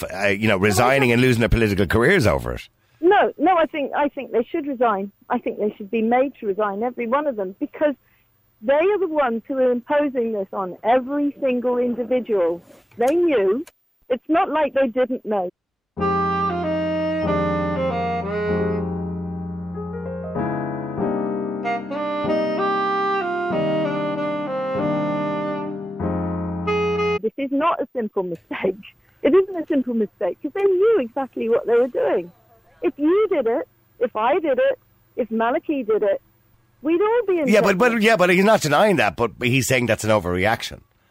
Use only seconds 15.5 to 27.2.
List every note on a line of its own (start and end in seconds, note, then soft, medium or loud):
15.97 17.13 F2 medium
15.97 17.13 G#3 medium
15.97 17.14 C4 soft
15.97 17.15 D#4 medium
15.97 16.52 G4 medium
15.97 17.15 G4 medium
16.50 16.65 F4 medium
16.64 17.26 D#4 medium
17.22 18.38 F2 medium
17.22 18.40 D#3 medium
17.22 18.39 G#3 medium
17.22 18.40 C4 medium
17.22 18.40 G4 medium
17.27 17.78 D4 medium
17.77 17.92 C4 medium
17.91 18.20 A#3 medium
18.22 18.79 G#3 medium
18.47 19.64 F2 medium
18.47 19.64 G#3 medium
18.47 19.65 C4 medium
18.47 19.65 D#4 medium
18.47 18.58 F#4 medium
18.57 19.69 G4 medium
19.74 19.92 G#4 medium
19.93 20.06 A#4 medium
20.06 20.23 C5 medium
20.24 20.54 D#5 medium
20.35 20.94 C#3 medium
20.35 20.94 G#3 medium
20.35 20.95 B3 medium
20.35 20.95 D#4 medium
20.35 20.96 E4 medium
20.97 22.14 C3 medium
20.97 22.15 G3 medium
20.97 22.15 A#3 medium
20.97 22.16 D4 medium
20.97 22.16 D#4 medium
21.64 21.76 A#3 medium
21.90 21.98 C#4 medium
21.96 22.27 D4 medium
22.24 23.40 C3 medium
22.24 23.40 G3 medium
22.24 23.41 A#3 medium
22.24 23.42 D#4 medium
22.24 23.41 D5 medium
22.28 22.60 D#4 medium
22.59 23.23 G4 medium
23.21 23.54 F4 medium
23.50 24.65 C3 medium
23.50 24.67 D#3 medium
23.50 24.66 G3 medium
23.50 24.66 A#3 medium
23.50 23.86 D#4 medium
23.50 24.67 D5 medium
23.85 24.15 D4 medium
24.16 24.49 D4 medium
24.47 24.81 C4 medium
24.75 25.90 C3 medium
24.75 25.92 D#3 medium
24.75 25.91 G3 medium
24.75 25.91 A#3 medium
24.75 25.92 D4 medium
24.80 25.72 D4 medium
25.99 27.15 F2 medium
25.99 27.15 F3 medium
25.99 27.16 G#3 medium
25.99 27.17 C4 medium
25.99 27.17 D#4 medium
26.67 26.95 G#4 medium
26.98 27.18 G#4 medium